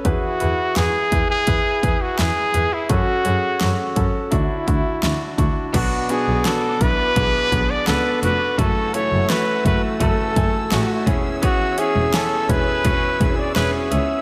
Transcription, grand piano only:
<<
  \new Staff \with { instrumentName = "Grand piano" } { \time 4/4 \key e \mixolydian \tempo 4 = 84 <e' gis' b'>8 <e' gis' b'>8 <e' gis' b'>8 <e' gis' b'>8 <e' gis' b'>8 <e' gis' b'>8 <e' gis' b'>8 <e' gis' b'>8 | <cis' fis' a'>8 <cis' fis' gis'>8 <cis' fis' a'>8 <cis' fis' a'>8 <d' e' fis'>8 <d' e' fis'>8 <d' e' fis'>8 <d' e' fis'>8 | <b d' fis'>8 <b d' fis'>8 <b d' fis'>8 <b d' e'>8 <b d' gis'>8 <b d' gis'>8 <b d' a'>8 <b d' fis'>8 | <a e' fis'>8 <a e' a'>8 <a e' fis'>8 <a e' fis'>8 <a e' a'>8 <a e' gis''>8 <a e' fis'>8 <cis' e' gis'>8~ |
<cis' e' gis'>8 <cis' e' gis'>8 <cis' e' gis''>8 <cis' e' gis'>8 <cis' e' fis'>8 <cis' e' gis'>8 <cis' e' gis'>8 <cis' e' gis'>8 | }
  \new Staff \with { instrumentName = "Grand piano" } { \clef bass \time 4/4 \key e \mixolydian e4. r2 r8 | r2 d4. r8 | b,4. r2 r8 | r2. r8 e8~ |
e4 r2. | }
>>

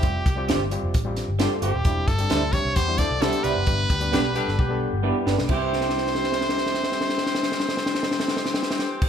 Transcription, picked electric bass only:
\new Staff \with { instrumentName = "Picked electric bass" } { \clef bass \time 4/4 \key c \major \tempo 4 = 132 f,,8 c,8 g,,8. f,,16 a,,8. g,,8 r16 g,,16 ees,,16 | e,,8 g,,8 d,8. c,16 e,8. c,8 r16 c,16 fis,,16 | g,,8 d,8 b,,8. g,,16 b,,8. g,,8 r16 g,,16 b,,16 | c,1~ |
c,1 | }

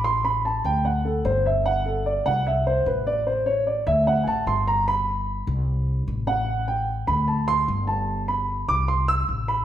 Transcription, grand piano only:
\new Staff \with { instrumentName = "Grand piano" } { \time 4/4 \key a \dorian \tempo 4 = 149 c'''8 b''8 a''8 g''8 fis''8 a'8 c''8 e''8 | fis''8 a'8 d''8 fis''8 e''8 c''8 b'8 d''8 | c''8 cis''8 d''8 e''8 fis''8 <aes'' a''>8 c'''8 bes''8 | b''2. r8 fis''8~ |
fis''8 g''4 b''8 a''8 c'''8 r8 a''8~ | a''8 b''4 d'''8 c'''8 e'''8 r8 b''8 | }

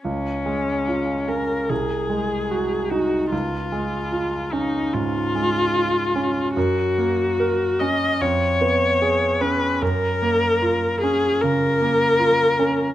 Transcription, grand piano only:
\new Staff \with { instrumentName = "Grand piano" } { \time 4/4 \key des \major \tempo 4 = 74 des,8 aes8 f'8 des'8 c,8 aes8 ges'8 ees'8 | des,8 aes8 f'8 des'8 aes,8 aes8 f'8 des'8 | ges,8 bes8 bes'8 des'8 f,8 ces'8 aes'8 des'8 | ges,8 bes8 f'8 des'8 des8 bes8 f'8 des'8 | }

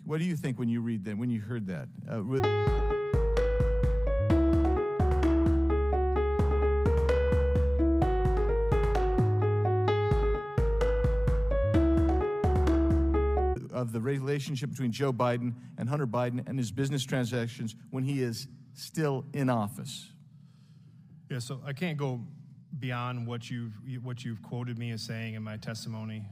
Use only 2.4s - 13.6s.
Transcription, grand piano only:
\new Staff \with { instrumentName = "Grand piano" } { \time 4/4 \key gis \minor \tempo 4 = 129 gis'8. gis'16 gis'8 ais'8 b'4. cis''8 | e'8. fis'16 gis'8 fis'8 e'4 gis'8 fis'8 | gis'8. gis'16 gis'8 ais'8 b'4. e'8 | fis'8. gis'16 ais'8 gis'8 fis'4 gis'8 fis'8 |
gis'8. gis'16 gis'8 ais'8 b'4. cis''8 | e'8. fis'16 gis'8 fis'8 e'4 gis'8 fis'8 | }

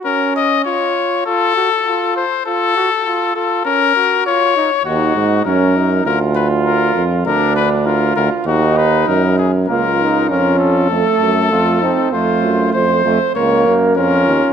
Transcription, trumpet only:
\new Staff \with { instrumentName = "Trumpet" } { \time 4/4 \key bes \phrygian \tempo 4 = 99 bes'8 ees''8 des''4 a'4. c''8 | a'4. a'8 bes'4 des''4 | ges'4 bes'4 bes'8 ces''8 bes'8 r8 | bes'8 ces''8 bes'8 bes'8 ges'8 ces''8 bes'8 aes'8 |
bes'4 bes'8 a'2~ a'8 | c''4 c''4 des''8 r8 bes'4 | }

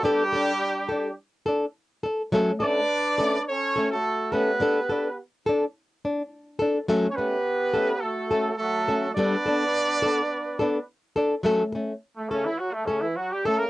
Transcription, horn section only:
\new Staff \with { instrumentName = "Horn section" } { \time 4/4 \key g \lydian \tempo 4 = 105 <g d' g'>2 r2 | r8 <d' b' d''>4. <cis' a' cis''>8. <a fis' a'>8. <b g' b'>8~ | <b g' b'>4 r2. | r16. <cis' cis''>32 <b g' b'>4. <a fis' a'>4 <fis a fis' a'>4 |
<b d' b' d''>2. r4 | r4 r16 a16 <cis cis'>16 <e e'>16 <fis fis'>16 a16 <cis cis'>16 <e e'>16 <fis fis'>16 <g g'>16 <a a'>16 <ais ais'>16 | }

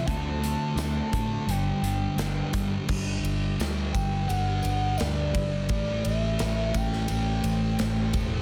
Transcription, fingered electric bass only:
\new Staff \with { instrumentName = "Fingered electric bass" } { \clef bass \time 4/4 \key g \major \tempo 4 = 85 d,4 d,8 a,8 g,,8 g,,8 g,,8 g,8 | g,,8 g,,8 d,8 g,,8 g,,8 g,,8 d,8 g,,8 | a,,8 a,,8 a,,8 a,,8 a,,8 a,,8 a,,8 e,,8 | }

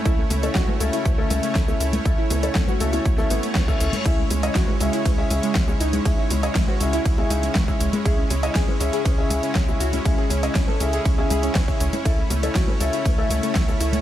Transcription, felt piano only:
\new Staff \with { instrumentName = "Felt piano" } { \time 4/4 \key cis \minor \tempo 4 = 120 <cis cis' e' a' e''>16 r8 <cis cis' e' a' cis''>16 r8 <cis cis' e' a' e''>8 r16 <cis cis' e' a' e''>16 <cis cis' e' a' e''>8 r16 <cis cis' e' a' e''>16 r8 | <cis cis' e' a' e''>16 r8 <cis cis' e' a' cis''>16 r8 <cis cis' e' a' e''>8 r16 <cis cis' e' a' e''>16 r8. <cis cis' e' a' e''>8 r16 | <cis cis' e' gis' e''>16 r8 <cis cis' e' gis' dis''>16 r8 <cis cis' e' gis' e''>8 r16 <cis cis' e' gis' e''>16 <cis cis' e' gis' e''>8 r16 <cis cis' e' gis' e''>16 r8 | <cis cis' e' gis' e''>16 r8 <cis cis' e' gis' dis''>16 r8 <cis cis' e' gis' e''>8 r16 <cis cis' e' gis' e''>16 <cis cis' e' gis' e''>8 r16 <cis cis' e' gis' e''>16 r8 |
<cis cis' e' gis' e''>16 r8 <cis cis' e' gis' dis''>16 r8 <cis cis' e' gis' e''>8 r16 <cis cis' e' gis' e''>16 <cis cis' e' gis' e''>8 r16 <cis cis' e' gis' e''>16 r8 | <cis cis' e' gis' e''>16 r8 <cis cis' e' gis' dis''>16 r8 <cis cis' e' gis' e''>8 r16 <cis cis' e' gis' e''>16 <cis cis' e' gis' e''>8 r16 <cis cis' e' gis' e''>16 r8 | <cis cis' e' a' e''>16 r8 <cis cis' e' a' cis''>16 r8 <cis cis' e' a' e''>8 r16 <cis cis' e' a' e''>16 <cis cis' e' a' e''>8 r16 <cis cis' e' a' e''>16 r8 | }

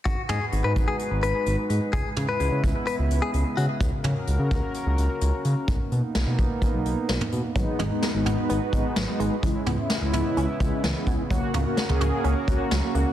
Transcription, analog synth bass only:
\new Staff \with { instrumentName = "Analog synth bass" } { \clef bass \time 4/4 \key gis \minor \tempo 4 = 128 gis,,16 r16 gis,16 r16 gis,,16 gis,16 gis,,16 r8 gis,,16 gis,,16 r16 gis,,16 r16 gis,16 r16 | cis,16 r16 cis16 r16 cis,16 cis16 cis,16 r8 cis,16 cis,16 r16 cis,16 r16 cis16 r16 | cis,16 r16 cis16 r16 cis,16 cis16 cis,16 r8 cis,16 cis,16 r16 cis,16 r16 cis16 r16 | b,,16 r16 b,16 r16 b,,16 b,16 b,,16 r8 b,,16 b,,16 r16 b,,16 r16 b,16 r16 |
gis,,16 r16 gis,,16 r8 gis,,16 gis,,16 r16 gis,,16 r16 gis,,16 r16 gis,,16 r16 gis,,16 r16 | cis,16 r16 cis,16 r8 cis,16 cis,16 r16 cis,16 r16 cis,16 r16 cis,16 r16 cis,16 r16 | cis,16 r16 cis,16 r8 cis,16 cis,16 r16 cis,16 r16 cis,16 r16 cis,16 r16 cis,16 r16 | }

